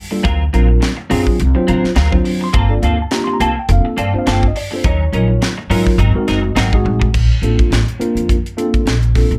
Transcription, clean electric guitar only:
0.11 muted clean electric guitar stroke
0.23 F#3 C4 F4 A#4
0.53 F#3 C4 F4 A#4
0.68 muted clean electric guitar stroke
0.80 muted clean electric guitar stroke
0.97 muted clean electric guitar stroke
1.10 F#3 C4 F4 A#4
1.26 muted clean electric guitar stroke
1.55 muted clean electric guitar stroke
1.67 F#3 C4 F4 A#4
1.84 muted clean electric guitar stroke
1.95 F#3 C4 F4 A#4
2.24 muted clean electric guitar stroke
2.41 muted clean electric guitar stroke
2.53 A#3 C4 F4 A4
2.83 A#3 C4 F4 A4
2.98 muted clean electric guitar stroke
3.11 muted clean electric guitar stroke
3.27 muted clean electric guitar stroke
3.40 A#3 C4 F4 A4
3.56 muted clean electric guitar stroke
3.85 muted clean electric guitar stroke
3.97 A#3 C4 F4 A4
4.14 muted clean electric guitar stroke
4.26 A#3 C4 F4 A4
4.55 muted clean electric guitar stroke
4.71 muted clean electric guitar stroke
4.85 F#3 C#4 D#4 A#4
5.13 F#3 C#4 D#4 A#4
5.28 muted clean electric guitar stroke
5.42 muted clean electric guitar stroke
5.58 muted clean electric guitar stroke
5.70 F#3 C#4 D#4 A#4
5.86 muted clean electric guitar stroke
5.99 F#3 C4 D#4 A#4
6.14 muted clean electric guitar stroke
6.28 F#3 C4 D#4 A#4
6.43 muted clean electric guitar stroke
6.55 F#3 C4 D#4 A#4
6.84 muted clean electric guitar stroke
7.00 muted clean electric guitar stroke

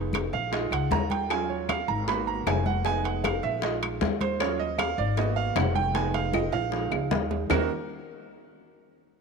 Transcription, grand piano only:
Already playing: G#3 B3 D#4
0.33 F5
0.52 G#3 D#4 F4 D#5
0.72 F#5
0.92 A#5
1.11 G5
1.30 F#3 C#4 F4 G#5
1.49 C#5
1.69 F5
1.88 A#5
2.07 A#3 B3 F#4 B5
2.27 A#5
2.47 G#5
2.66 F#5
2.84 G#3 B3 D#4 G#5
3.04 F#5
3.24 F5
3.43 E5
3.63 G#3 D#4 F4 D#5
4.21 C5
4.40 F#3 C#4 F4 C#5
4.60 D#5
4.78 F5
4.98 D5
5.17 A#3 B3 F#4 D#5
5.36 F5
5.56 F#5
5.75 G5
5.94 G#3 B3 D#4 G#5
6.14 F5
6.34 D#5
6.53 F5
6.71 F3 G#3 D#4
7.50 D#3 A#3 C#4 D#4 F#4 A#4

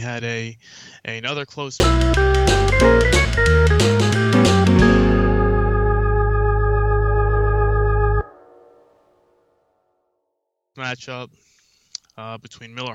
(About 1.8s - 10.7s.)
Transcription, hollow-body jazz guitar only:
2.81 A#3 C#4 G#4 C5
4.33 G3 B3 C#4
4.66 F#3 A#3 C4
4.76 F#3
4.82 A#3
4.88 C4

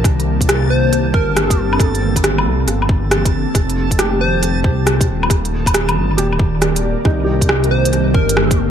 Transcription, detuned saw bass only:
0.04 C2
1.14 G1
1.58 G1
2.45 C2
2.67 G1
3.55 F1
4.64 C2
5.08 D#1
5.96 G1
6.18 D#1
7.05 C2
8.14 G1
8.59 G1

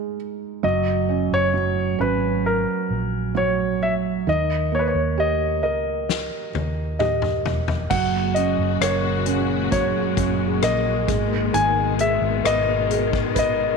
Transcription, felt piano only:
Already playing: G#3 D#4
0.63 F#3
1.09 C#4
1.54 F#3
1.99 C#4
3.35 F#3
4.27 D#3
4.72 A#3
5.18 G4
5.63 A#4
7.00 G4
7.91 F#3
8.36 C#4
8.82 A#4
9.26 C#4
9.71 F#3
10.17 C#4
10.62 A#4
11.07 G#3
11.53 D#3
11.99 G#4
12.44 B4
12.90 G#4
13.35 B4

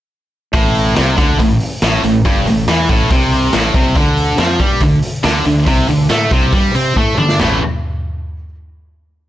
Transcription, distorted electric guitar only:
0.54 A2
0.96 C3
1.17 D3
1.40 A2
1.83 A2
2.04 A2
2.25 G2
2.46 A2
2.69 E3
2.90 A2
3.11 C3
3.54 A2
3.75 C3
3.97 D3
4.39 F3
4.60 G3
4.81 D3
5.24 D3
5.46 D3
5.67 C3
5.89 D3
6.10 A3
6.32 C3
6.53 G3
6.76 C4
6.98 A3
7.19 D4
7.39 A2 E3 A3

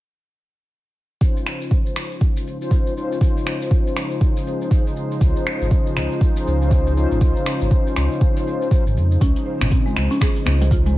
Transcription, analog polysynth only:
1.21 C#4 D#4 F4 C5
2.61 C#4 D#4 F4 C5
2.96 C#4 D#4 F4 C5
3.21 C#4 D#4 F4 C5
4.71 C#4 D#4 F4 C5
5.21 C#4 D#4 F4 C5
6.61 C#4 D#4 F4 C5
6.96 C#4 D#4 F4 C5
7.21 C#4 D#4 F4 C5
8.71 C#4 D#4 F4 C5

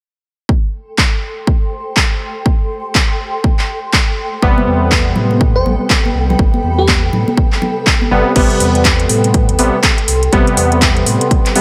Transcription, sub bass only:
4.42 A1
4.67 E2
5.16 A2
5.56 D2
5.65 A1
6.14 C2
6.39 A1
6.64 E2
7.13 A2
8.11 G1
8.36 A1
8.60 E2
9.10 A2
9.49 D2
9.59 A1
10.08 C2
10.33 A1
10.57 E2
11.06 A2

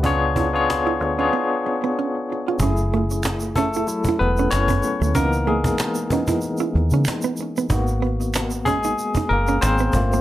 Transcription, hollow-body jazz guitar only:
0.05 C#4
0.37 E4
0.87 E4
1.02 muted hollow-body jazz guitar stroke
1.19 C#4
1.33 B3
1.66 muted hollow-body jazz guitar stroke
1.84 B3
1.99 C#4
2.32 muted hollow-body jazz guitar stroke
2.48 F4
2.63 C#4
2.94 A3
3.27 muted hollow-body jazz guitar stroke
3.58 C#4
3.77 E4
4.09 E4
4.22 muted hollow-body jazz guitar stroke
4.39 C#4
4.70 B3
4.85 muted hollow-body jazz guitar stroke
5.02 A3
5.16 C#4
5.47 A3
5.80 muted hollow-body jazz guitar stroke
6.13 C#4
6.29 E4
6.60 E4
6.76 muted hollow-body jazz guitar stroke
6.94 C#4
7.24 B3
7.41 muted hollow-body jazz guitar stroke
7.58 B3
7.72 D#4
8.02 B3
8.36 muted hollow-body jazz guitar stroke
8.67 C#4
8.85 D#4
9.17 D#4
9.30 muted hollow-body jazz guitar stroke
9.49 C#4
9.80 B3
9.96 muted hollow-body jazz guitar stroke
10.14 A#3

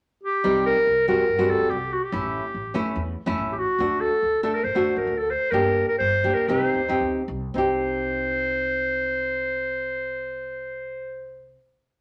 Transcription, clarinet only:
0.23 G4
0.66 A#4
1.08 A#4
1.50 A4
1.70 G4
1.93 F#4
2.03 G4
3.52 G4
3.58 F#4
4.01 A4
4.43 A4
4.55 A#4
4.64 C5
4.97 A#4
5.18 A4
5.30 C5
5.51 A#4
5.88 A#4
5.98 C5
6.34 A#4
6.47 B4
6.66 C5
7.54 C5

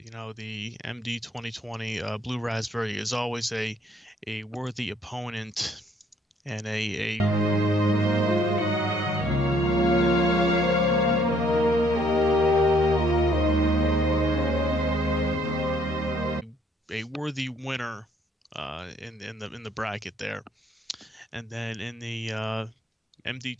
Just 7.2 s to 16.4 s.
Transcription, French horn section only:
7.29 D#4
8.28 F4
8.61 D#4
9.27 F4
10.64 C5
11.29 A#4
11.96 G4
12.97 F4
13.32 D#4
14.34 C#4
14.69 C4
15.42 C4
16.15 A#3

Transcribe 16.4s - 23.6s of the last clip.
a, a worthy winner uh, in in the in the bracket there. And then in the uh, MD